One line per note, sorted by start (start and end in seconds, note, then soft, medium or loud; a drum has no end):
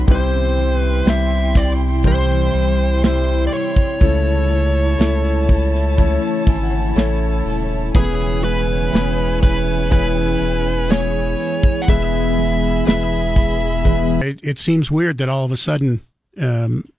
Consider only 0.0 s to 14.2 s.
0.00 0.18 D#4 medium
0.00 0.18 F#4 medium
0.00 0.18 C#5 medium
0.07 1.02 C2 medium
0.07 1.51 C3 medium
0.07 4.01 C3 medium
0.07 3.98 C3 medium
0.07 1.01 G3 medium
0.07 3.98 G3 medium
0.07 1.01 C4 medium
0.07 1.01 E4 medium
0.07 3.97 E4 medium
0.07 7.91 E4 medium
0.07 1.01 G4 medium
0.07 0.14 B4 medium
0.07 3.97 G5 medium
0.07 3.97 C6 medium
0.07 kick loud
0.07 hi-hat pedal medium
0.07 open hi-hat loud
0.07 tambourine soft
0.11 0.78 C5 medium
0.11 1.05 C5 medium
0.57 3.02 G3 medium
0.57 3.04 C4 medium
0.57 3.04 E4 medium
0.57 hi-hat pedal medium
0.57 open hi-hat medium
0.57 tambourine soft
0.78 1.11 B4 medium
0.78 open hi-hat medium
1.05 2.50 C2 loud
1.05 1.99 G3 medium
1.05 1.99 C4 medium
1.05 1.99 E4 medium
1.05 1.99 G4 medium
1.05 2.00 C5 medium
1.05 snare loud
1.05 hi-hat pedal medium
1.05 open hi-hat medium
1.05 tambourine medium
1.10 1.58 E5 loud
1.30 hi-hat pedal medium
1.54 1.70 D5 medium
1.54 kick loud
1.54 hi-hat pedal medium
1.54 open hi-hat medium
1.54 tambourine soft
2.03 5.56 E3 medium
2.03 2.97 G3 medium
2.03 2.98 C4 medium
2.03 2.98 E4 medium
2.03 2.98 G4 medium
2.03 2.98 C5 medium
2.03 kick medium
2.03 hi-hat pedal medium
2.03 open hi-hat medium
2.03 tambourine soft
2.07 3.00 C5 medium
2.52 3.48 C2 medium
2.52 hi-hat pedal medium
2.52 open hi-hat medium
2.52 tambourine medium
3.01 3.96 C3 medium
3.01 3.96 G3 medium
3.01 4.11 G3 medium
3.01 3.96 E4 medium
3.01 4.51 E4 medium
3.01 3.97 G4 medium
3.01 3.43 C5 medium
3.01 3.97 E5 medium
3.01 snare loud
3.01 hi-hat pedal medium
3.01 open hi-hat medium
3.01 tambourine medium
3.47 3.53 D5 medium
3.52 6.44 C#5 medium
3.52 hi-hat pedal medium
3.52 open hi-hat medium
3.52 tambourine soft
3.76 kick medium
4.00 4.96 C#2 loud
4.00 5.45 C#3 medium
4.00 7.95 C#3 medium
4.00 7.91 C#3 medium
4.00 4.94 A3 medium
4.00 7.91 A3 medium
4.00 4.94 C#4 medium
4.00 4.94 E4 medium
4.00 7.91 E4 medium
4.00 4.95 A4 medium
4.00 7.91 C#5 medium
4.00 4.95 C#5 medium
4.00 7.90 A5 medium
4.00 kick loud
4.00 hi-hat pedal medium
4.00 open hi-hat medium
4.00 tambourine soft
4.50 6.95 A3 medium
4.50 6.97 C#4 medium
4.50 6.97 E4 medium
4.50 hi-hat pedal medium
4.50 open hi-hat medium
4.74 open hi-hat medium
4.98 6.18 C#2 medium
4.98 5.92 A3 medium
4.98 5.93 C#4 medium
4.98 5.93 E4 medium
4.98 5.93 A4 medium
4.98 5.93 E5 medium
4.98 snare loud
4.98 hi-hat pedal medium
4.98 open hi-hat medium
4.98 tambourine medium
5.24 hi-hat pedal medium
5.48 kick medium
5.48 hi-hat pedal medium
5.48 open hi-hat medium
5.48 tambourine soft
5.75 snare soft
5.97 9.48 E3 medium
5.97 6.91 A3 medium
5.97 6.91 C#4 medium
5.97 6.91 E4 medium
5.97 6.91 A4 medium
5.97 6.92 C#5 loud
5.97 kick medium
5.97 hi-hat pedal medium
5.97 open hi-hat medium
5.97 tambourine medium
6.47 6.93 G#1 medium
6.47 6.62 G#5 medium
6.47 kick loud
6.47 hi-hat pedal medium
6.47 open hi-hat medium
6.47 tambourine medium
6.63 6.94 F#5 medium
6.96 7.42 A1 loud
6.96 7.89 A3 medium
6.96 8.05 A3 medium
6.96 7.89 C#4 medium
6.96 8.44 C#4 medium
6.96 7.90 E4 medium
6.96 8.45 E4 medium
6.96 7.90 A4 medium
6.96 7.61 C#5 medium
6.96 7.58 E5 medium
6.96 snare loud
6.96 hi-hat pedal medium
6.96 open hi-hat medium
6.96 tambourine medium
7.45 7.91 D#1 medium
7.45 hi-hat pedal medium
7.45 open hi-hat medium
7.45 tambourine soft
7.62 7.93 C#5 medium
7.94 8.89 E1 loud
7.94 11.87 E2 medium
7.94 11.84 E3 medium
7.94 9.38 E3 medium
7.94 8.88 B3 loud
7.94 8.88 C#4 medium
7.94 9.89 C#4 medium
7.94 11.84 E4 medium
7.94 8.88 E4 medium
7.94 14.21 G#4 medium
7.94 8.88 G#4 medium
7.94 8.41 G#4 medium
7.94 8.89 B4 loud
7.94 11.84 C#5 medium
7.94 11.84 G#5 medium
7.94 kick loud
7.94 hi-hat pedal medium
7.94 open hi-hat loud
8.43 10.89 G#3 medium
8.43 10.89 C#4 medium
8.43 10.90 E4 medium
8.43 9.38 B4 medium
8.43 hi-hat pedal medium
8.43 open hi-hat medium
8.43 tambourine soft
8.69 open hi-hat medium
8.92 10.37 E1 loud
8.92 9.86 B3 medium
8.92 9.86 C#4 medium
8.92 9.86 E4 medium
8.92 9.87 G#4 medium
8.92 9.87 B4 medium
8.92 snare loud
8.92 hi-hat pedal medium
8.92 open hi-hat medium
8.92 tambourine medium
9.18 hi-hat pedal medium
9.42 9.91 B4 medium
9.42 kick loud
9.42 hi-hat pedal medium
9.42 open hi-hat medium
9.42 tambourine medium
9.68 open hi-hat soft
9.90 13.41 E3 medium
9.90 10.84 B3 medium
9.90 14.21 B3 medium
9.90 10.84 C#4 medium
9.90 10.84 E4 medium
9.90 10.84 G#4 medium
9.90 10.93 B4 medium
9.90 10.85 C#5 medium
9.90 kick medium
9.90 hi-hat pedal medium
9.90 open hi-hat medium
9.90 tambourine soft
10.17 hi-hat pedal medium
10.39 11.35 E1 loud
10.39 hi-hat pedal medium
10.39 open hi-hat medium
10.39 tambourine medium
10.87 12.38 G#3 medium
10.87 11.83 B3 medium
10.87 11.83 C#4 medium
10.87 11.98 C#4 medium
10.87 11.83 E4 medium
10.87 12.39 E4 medium
10.87 11.83 G#4 medium
10.87 11.83 C#5 medium
10.87 11.84 C#5 loud
10.87 hi-hat pedal medium
10.87 open hi-hat medium
10.87 tambourine medium
10.92 snare loud
11.38 hi-hat pedal medium
11.38 open hi-hat medium
11.38 tambourine soft
11.63 kick loud
11.82 11.88 F#5 medium
11.86 12.82 E1 loud
11.86 14.21 E2 medium
11.86 14.21 E3 medium
11.86 13.32 E3 medium
11.86 12.82 G#3 medium
11.86 12.82 B3 medium
11.86 12.82 E4 medium
11.86 14.21 G#4 medium
11.86 12.82 G#4 medium
11.86 12.82 B4 loud
11.86 14.21 E5 medium
11.86 12.83 E5 loud
11.86 14.21 B5 medium
11.86 kick loud
11.86 hi-hat pedal medium
11.86 open hi-hat medium
11.86 tambourine soft
12.37 14.21 G#3 medium
12.37 14.21 B3 medium
12.37 14.21 E4 medium
12.37 hi-hat pedal medium
12.37 open hi-hat medium
12.37 tambourine soft
12.85 14.21 E1 loud
12.85 13.80 G#3 medium
12.85 13.80 B3 medium
12.85 13.80 E4 medium
12.85 13.80 G#4 medium
12.85 13.80 B4 medium
12.85 14.21 E5 medium
12.85 snare loud
12.85 hi-hat pedal medium
12.85 open hi-hat medium
12.85 tambourine medium
13.36 kick medium
13.36 hi-hat pedal medium
13.36 open hi-hat medium
13.36 tambourine medium
13.60 open hi-hat soft
13.85 14.21 E3 medium
13.85 14.21 G#3 medium
13.85 14.21 B3 medium
13.85 14.21 E4 medium
13.85 14.21 G#4 medium
13.85 14.21 B4 medium
13.85 kick medium
13.85 hi-hat pedal medium
13.85 open hi-hat medium
13.85 tambourine medium
14.10 hi-hat pedal medium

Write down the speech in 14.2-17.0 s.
It, it seems weird that all of a sudden, um,